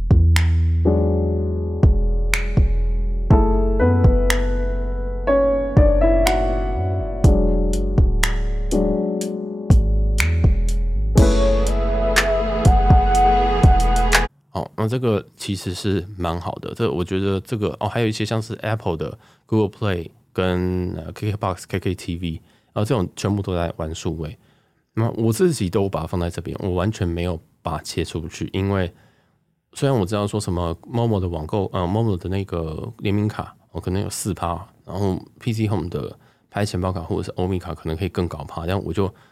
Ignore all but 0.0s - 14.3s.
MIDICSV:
0, 0, Header, 1, 6, 480
1, 0, Start_track
1, 0, Key_signature, 3, "minor"
1, 0, Tempo, 983607
1, 1614, Time_signature, 4, 2, 24, 8
1, 6968, End_track
2, 0, Start_track
2, 0, Title_t, "Soft synth lead"
2, 0, Program_c, 0, 80
2, 5459, Note_on_c, 0, 73, 98
2, 5699, Note_on_c, 0, 76, 103
2, 5707, Note_off_c, 0, 73, 0
2, 6177, Note_on_c, 0, 78, 124
2, 6184, Note_off_c, 0, 76, 0
2, 6655, Note_off_c, 0, 78, 0
2, 6657, Note_on_c, 0, 78, 107
2, 6879, Note_off_c, 0, 78, 0
2, 6896, Note_on_c, 0, 80, 125
2, 6968, Note_off_c, 0, 80, 0
2, 6968, End_track
3, 0, Start_track
3, 0, Title_t, "Grand piano"
3, 0, Program_c, 1, 0
3, 0, Control_c, 1, 64, 127
3, 415, Note_on_c, 1, 54, 53
3, 418, Note_on_c, 1, 56, 50
3, 422, Note_on_c, 1, 62, 60
3, 734, Note_off_c, 1, 54, 0
3, 735, Note_off_c, 1, 56, 0
3, 737, Note_off_c, 1, 62, 0
3, 1612, Note_on_c, 1, 69, 79
3, 1615, Note_on_c, 1, 68, 54
3, 1618, Note_on_c, 1, 57, 61
3, 1619, Control_c, 1, 64, 0
3, 1621, Note_on_c, 1, 64, 60
3, 1696, Control_c, 1, 64, 127
3, 1836, Note_off_c, 1, 69, 0
3, 1841, Note_off_c, 1, 57, 0
3, 1852, Note_on_c, 1, 71, 83
3, 1862, Note_on_c, 1, 59, 65
3, 2558, Note_off_c, 1, 59, 0
3, 2573, Note_on_c, 1, 73, 94
3, 2581, Note_on_c, 1, 61, 75
3, 2594, Note_off_c, 1, 71, 0
3, 2801, Note_off_c, 1, 61, 0
3, 2814, Note_on_c, 1, 74, 86
3, 2821, Note_off_c, 1, 73, 0
3, 2822, Note_on_c, 1, 62, 67
3, 2930, Note_off_c, 1, 62, 0
3, 2934, Note_on_c, 1, 76, 89
3, 2935, Note_off_c, 1, 64, 0
3, 2937, Note_off_c, 1, 74, 0
3, 2943, Note_on_c, 1, 64, 73
3, 3050, Note_off_c, 1, 64, 0
3, 3053, Note_on_c, 1, 78, 90
3, 3057, Note_off_c, 1, 76, 0
3, 3063, Note_on_c, 1, 66, 69
3, 3394, Note_off_c, 1, 78, 0
3, 3399, Note_off_c, 1, 66, 0
3, 3515, Note_off_c, 1, 68, 0
3, 3536, Note_on_c, 1, 54, 53
3, 3538, Note_on_c, 1, 56, 47
3, 3541, Control_c, 1, 64, 0
3, 3541, Note_on_c, 1, 62, 57
3, 3633, Control_c, 1, 64, 127
3, 3854, Note_off_c, 1, 54, 0
3, 3855, Note_off_c, 1, 56, 0
3, 3857, Note_off_c, 1, 62, 0
3, 4256, Note_on_c, 1, 54, 49
3, 4258, Note_on_c, 1, 56, 43
3, 4260, Note_on_c, 1, 62, 52
3, 4475, Note_off_c, 1, 54, 0
3, 4476, Note_off_c, 1, 56, 0
3, 4477, Note_off_c, 1, 62, 0
3, 5443, Note_on_c, 1, 56, 51
3, 5451, Note_on_c, 1, 61, 61
3, 5458, Note_on_c, 1, 64, 58
3, 5460, Control_c, 1, 64, 0
3, 5466, Note_on_c, 1, 68, 59
3, 5474, Note_on_c, 1, 71, 74
3, 5475, Note_on_c, 1, 57, 67
3, 5480, Note_off_c, 1, 56, 0
3, 5535, Control_c, 1, 64, 127
3, 6968, Note_off_c, 1, 57, 0
3, 6968, Note_off_c, 1, 61, 0
3, 6968, Note_off_c, 1, 64, 0
3, 6968, Note_off_c, 1, 68, 0
3, 6968, Note_off_c, 1, 71, 0
3, 6968, End_track
4, 0, Start_track
4, 0, Title_t, "String section"
4, 0, Program_c, 2, 48
4, 5453, Note_on_c, 2, 57, 75
4, 5454, Note_on_c, 2, 52, 82
4, 5454, Note_on_c, 2, 59, 73
4, 5454, Note_on_c, 2, 68, 92
4, 6968, Note_off_c, 2, 52, 0
4, 6968, Note_off_c, 2, 57, 0
4, 6968, Note_off_c, 2, 59, 0
4, 6968, Note_off_c, 2, 68, 0
4, 6968, End_track
5, 0, Start_track
5, 0, Title_t, "808-style bass"
5, 0, Program_c, 3, 38
5, 53, Note_on_c, 3, 40, 96
5, 874, Note_off_c, 3, 40, 0
5, 895, Note_on_c, 3, 28, 101
5, 1240, Note_off_c, 3, 28, 0
5, 1255, Note_on_c, 3, 28, 99
5, 1600, Note_off_c, 3, 28, 0
5, 1614, Note_on_c, 3, 30, 100
5, 1856, Note_on_c, 3, 42, 93
5, 1863, Note_off_c, 3, 30, 0
5, 1969, Note_off_c, 3, 42, 0
5, 1974, Note_on_c, 3, 30, 95
5, 2794, Note_off_c, 3, 30, 0
5, 2816, Note_on_c, 3, 30, 110
5, 3296, Note_on_c, 3, 42, 92
5, 3303, Note_off_c, 3, 30, 0
5, 3416, Note_on_c, 3, 30, 99
5, 3423, Note_off_c, 3, 42, 0
5, 3529, Note_off_c, 3, 30, 0
5, 3535, Note_on_c, 3, 28, 104
5, 3775, Note_on_c, 3, 30, 95
5, 3782, Note_off_c, 3, 28, 0
5, 3888, Note_off_c, 3, 30, 0
5, 3894, Note_on_c, 3, 26, 97
5, 4355, Note_off_c, 3, 26, 0
5, 4735, Note_on_c, 3, 32, 107
5, 4975, Note_on_c, 3, 40, 103
5, 4983, Note_off_c, 3, 32, 0
5, 5089, Note_off_c, 3, 40, 0
5, 5096, Note_on_c, 3, 28, 98
5, 5336, Note_on_c, 3, 32, 99
5, 5343, Note_off_c, 3, 28, 0
5, 5449, Note_off_c, 3, 32, 0
5, 5455, Note_on_c, 3, 30, 108
5, 6155, Note_off_c, 3, 30, 0
5, 6177, Note_on_c, 3, 30, 103
5, 6636, Note_off_c, 3, 30, 0
5, 6655, Note_on_c, 3, 28, 114
5, 6968, Note_off_c, 3, 28, 0
5, 6968, End_track
6, 0, Start_track
6, 0, Title_t, "Drums"
6, 52, Note_on_c, 9, 36, 86
6, 101, Note_off_c, 9, 36, 0
6, 177, Note_on_c, 9, 26, 110
6, 226, Note_off_c, 9, 26, 0
6, 894, Note_on_c, 9, 36, 104
6, 943, Note_off_c, 9, 36, 0
6, 1140, Note_on_c, 9, 26, 111
6, 1189, Note_off_c, 9, 26, 0
6, 1255, Note_on_c, 9, 36, 77
6, 1304, Note_off_c, 9, 36, 0
6, 1613, Note_on_c, 9, 36, 113
6, 1662, Note_off_c, 9, 36, 0
6, 1973, Note_on_c, 9, 36, 86
6, 2022, Note_off_c, 9, 36, 0
6, 2100, Note_on_c, 9, 26, 106
6, 2149, Note_off_c, 9, 26, 0
6, 2815, Note_on_c, 9, 36, 102
6, 2863, Note_off_c, 9, 36, 0
6, 3059, Note_on_c, 9, 26, 115
6, 3108, Note_off_c, 9, 26, 0
6, 3534, Note_on_c, 9, 36, 117
6, 3535, Note_on_c, 9, 42, 73
6, 3583, Note_off_c, 9, 36, 0
6, 3584, Note_off_c, 9, 42, 0
6, 3774, Note_on_c, 9, 42, 73
6, 3823, Note_off_c, 9, 42, 0
6, 3894, Note_on_c, 9, 36, 83
6, 3942, Note_off_c, 9, 36, 0
6, 4017, Note_on_c, 9, 42, 57
6, 4019, Note_on_c, 9, 26, 113
6, 4065, Note_off_c, 9, 42, 0
6, 4068, Note_off_c, 9, 26, 0
6, 4252, Note_on_c, 9, 42, 69
6, 4301, Note_off_c, 9, 42, 0
6, 4496, Note_on_c, 9, 42, 71
6, 4544, Note_off_c, 9, 42, 0
6, 4735, Note_on_c, 9, 36, 105
6, 4739, Note_on_c, 9, 42, 67
6, 4783, Note_off_c, 9, 36, 0
6, 4788, Note_off_c, 9, 42, 0
6, 4970, Note_on_c, 9, 42, 61
6, 4979, Note_on_c, 9, 26, 117
6, 5019, Note_off_c, 9, 42, 0
6, 5028, Note_off_c, 9, 26, 0
6, 5095, Note_on_c, 9, 36, 76
6, 5144, Note_off_c, 9, 36, 0
6, 5215, Note_on_c, 9, 42, 60
6, 5264, Note_off_c, 9, 42, 0
6, 5454, Note_on_c, 9, 36, 115
6, 5454, Note_on_c, 9, 42, 79
6, 5454, Note_on_c, 9, 49, 96
6, 5502, Note_off_c, 9, 42, 0
6, 5502, Note_off_c, 9, 49, 0
6, 5503, Note_off_c, 9, 36, 0
6, 5693, Note_on_c, 9, 42, 77
6, 5742, Note_off_c, 9, 42, 0
6, 5937, Note_on_c, 9, 42, 61
6, 5939, Note_on_c, 9, 39, 121
6, 5986, Note_off_c, 9, 42, 0
6, 5988, Note_off_c, 9, 39, 0
6, 6173, Note_on_c, 9, 42, 74
6, 6176, Note_on_c, 9, 36, 93
6, 6222, Note_off_c, 9, 42, 0
6, 6225, Note_off_c, 9, 36, 0
6, 6297, Note_on_c, 9, 36, 107
6, 6346, Note_off_c, 9, 36, 0
6, 6416, Note_on_c, 9, 42, 73
6, 6465, Note_off_c, 9, 42, 0
6, 6654, Note_on_c, 9, 42, 45
6, 6655, Note_on_c, 9, 36, 112
6, 6702, Note_off_c, 9, 42, 0
6, 6704, Note_off_c, 9, 36, 0
6, 6734, Note_on_c, 9, 42, 61
6, 6783, Note_off_c, 9, 42, 0
6, 6813, Note_on_c, 9, 42, 69
6, 6862, Note_off_c, 9, 42, 0
6, 6890, Note_on_c, 9, 42, 65
6, 6899, Note_on_c, 9, 39, 121
6, 6939, Note_off_c, 9, 42, 0
6, 6948, Note_off_c, 9, 39, 0
6, 6968, End_track
0, 0, End_of_file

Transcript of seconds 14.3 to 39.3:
哦，那这个其实是蛮好的。这我觉得这个哦，还有一些像是 Apple 的 Google Play 跟 KKBox、KKTV，然后这种全部都在玩数位。那我自己都把它放在这边，我完全没有把它切出去，因为 虽然我知道说什么 Momo 的网购，呃，Momo 的那个联名卡，我可能有四趴，然后 PC Home 的 拍钱包卡或者是欧米卡可能可以更高趴，但我就